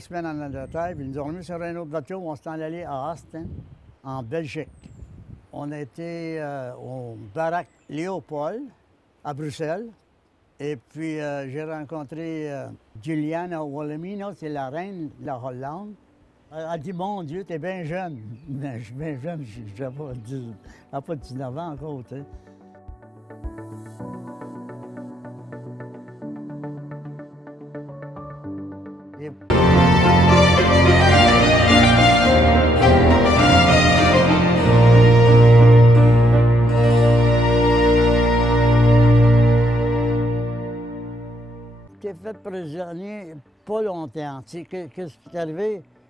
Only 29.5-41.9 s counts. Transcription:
Already playing: F1 F2 C4 F4 A4 A5
29.75 F4
30.01 F1 F2 F4
30.29 F4 D5 D6
30.57 F1 F2 F4 C5 C6
30.71 D5 D6
30.85 F4 D#5 D#6
31.00 G5 G6
31.10 A#1 A#2 D4 F4 F5 F6
31.27 D5 D6
31.41 D4 D#5 D#6
31.68 A#1 A#2 D4 F5 F6
31.83 G5 G6
31.97 D4 F5 F6
32.21 D#2 C4 D#4
32.53 C4
32.76 A#3 C4 G4
32.80 E1 E2 C4 G4 G5
33.09 C4 A#4 A#5
33.24 D5 D6
33.35 A#3 D4 A#4 F5
33.39 F1 F2 D4 F5 F6
33.68 D4 D#5 D#6
33.95 F1 F2 C4 D#4 F4 D5
33.99 D6
34.14 C5 C6
34.28 D#4 A4 A5
34.56 A#3 D4 F4
34.60 A#1 A#2 D4 A#4 A#5
34.93 D4
35.26 A#1 A#2 D4
35.60 D4
35.95 A#1 A#2 D4
36.32 D4
36.69 A#1 A#2 D4 A#4 A#5
36.77 A#3
36.84 D4
36.90 F4
36.97 D5

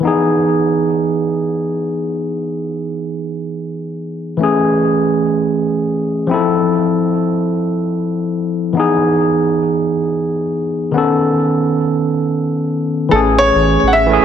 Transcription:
0.00 E3 B3
0.05 D#4 G#4
4.37 E3 A3 C#4
4.43 G#4
6.27 F3 C4
6.31 E4 A4
8.73 E3 B3
8.77 D#4 G#4
10.92 D#3 B3
10.96 C#4 A4
13.09 A1 E3 A3 A4
13.13 C#4 G#4
13.38 C#5
13.55 A1
13.83 A1
13.88 F#5
13.93 E5
14.07 E3 A3
14.11 C#4 G#4

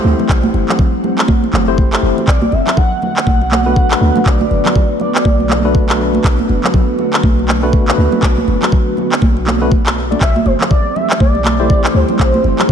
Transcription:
Already playing: E3 G3 A3 C4 E4 G4 C5 F#5
0.04 D2, high conga
0.19 muted conga, high conga, low conga
0.29 B1, kick, clap
0.43 high conga
0.54 F#1, muted conga
0.69 clap, low conga
0.79 kick, low conga
1.04 muted conga, low conga
1.18 clap
1.28 kick, high conga
1.44 muted conga
1.53 F#1, clap, high conga, low conga
1.68 A3 E4 G4 C5
1.78 kick, muted conga, high conga
1.92 A3 E4 G4 C5, clap
2.03 F#1
2.18 muted conga, high conga
2.27 B1 D3 F#3 A3 B3 F#4 D5, kick, clap
2.42 high conga
2.52 F#1 E5, muted conga
2.67 clap, low conga
2.77 F#5, kick, low conga
3.02 F#5, muted conga, low conga
3.17 clap
3.27 B1, kick, high conga
3.42 muted conga
3.51 clap, high conga
3.66 A3 D4 F#4 B4
3.76 kick, muted conga
3.91 A3 D4 F#4 B4, clap
4.01 D2, high conga
4.16 muted conga, high conga, low conga
4.26 B1 D5, kick, clap
4.41 high conga
4.51 F#1, muted conga
4.65 clap, low conga
4.76 kick, low conga
5.00 D5, muted conga, low conga
5.15 clap
5.25 B1, kick, high conga
5.40 muted conga
5.49 clap, high conga, low conga
5.65 A3 D4 F#4 B4
5.74 kick, muted conga, high conga
5.89 A3 D4 F#4 B4, clap
6.14 muted conga, high conga
6.24 B1, kick, clap
6.39 high conga
6.49 F#1, muted conga
6.64 clap, low conga
6.74 kick, low conga
6.98 muted conga, low conga
7.13 clap
7.23 B1, kick, high conga
7.39 muted conga
7.48 clap, high conga
7.63 A3 D4 F#4 B4
7.73 kick, muted conga
7.88 A3 D4 F#4 B4, clap
7.98 D2, high conga
8.12 muted conga, high conga, low conga
8.23 B1, kick, clap
8.38 high conga
8.48 F#1, muted conga
8.62 clap, low conga
8.72 kick, low conga
8.97 muted conga, low conga
9.12 clap
9.22 B1, kick, high conga
9.37 muted conga
9.46 clap, high conga, low conga
9.61 A3 D4 F#4 B4
9.72 kick, muted conga, high conga
9.86 clap
10.11 A3 D4 F#4 D5, muted conga, high conga
10.21 B1 E3 G3 C4 G4 E5, kick, clap
10.36 high conga
10.46 F#1 C5, muted conga
10.61 clap, low conga
10.70 D5, kick, low conga
10.95 E5, muted conga, low conga
11.10 clap
11.20 B1 D5, kick, high conga
11.35 muted conga
11.44 clap, high conga
11.60 A3 E4 G4 C5
11.70 kick, muted conga
11.84 A3 E4 G4 C5, clap
11.94 D2 C5, high conga
12.09 muted conga, high conga, low conga
12.19 B1, kick, clap
12.34 high conga
12.44 F#1, muted conga
12.59 clap, low conga

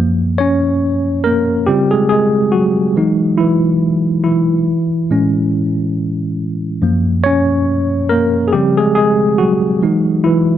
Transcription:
Already playing: F#2 F3 A#3
0.38 C#4 C#5
1.24 A#3 A#4
1.67 C#3 G3 C4 F4 G4
1.91 G#3 G#4
2.09 G#3 G#4
2.52 F#3 F#4
2.96 E3 G#3 D#4
3.38 E3 E4
4.24 E3 E4
5.10 A2 G#3 C#4
6.82 F#2 F3 A#3
7.24 C#4 C#5
8.09 A#3 A#4
8.48 G#4
8.53 C#3 F3 G3 C4 G4
8.77 G#3 G#4
8.95 G#3 G#4
9.38 F#3 F#4
9.82 E3 G#3 D#4
10.24 E3 E4

